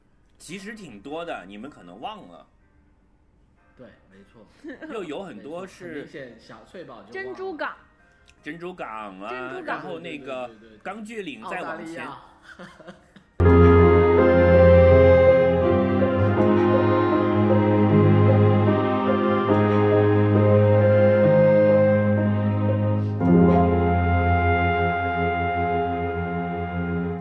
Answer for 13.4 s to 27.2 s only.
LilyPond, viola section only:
\new Staff \with { instrumentName = "Viola section" } { \time 4/4 \key f \minor \tempo 4 = 72 << { f'8 ees'8 f'8 g'8 aes'8 aes'8 g'8 f'8 | ees'4 aes'4 aes'4 ees'8 f'8 | ees'4 ees'8 f'8 ees'8 c'8 c'8. r16 | aes'1 | } \\ { bes4 c'2 c'4 | c'1~ | c'2 ees'4 ees'8. r16 | c'1 | } >> }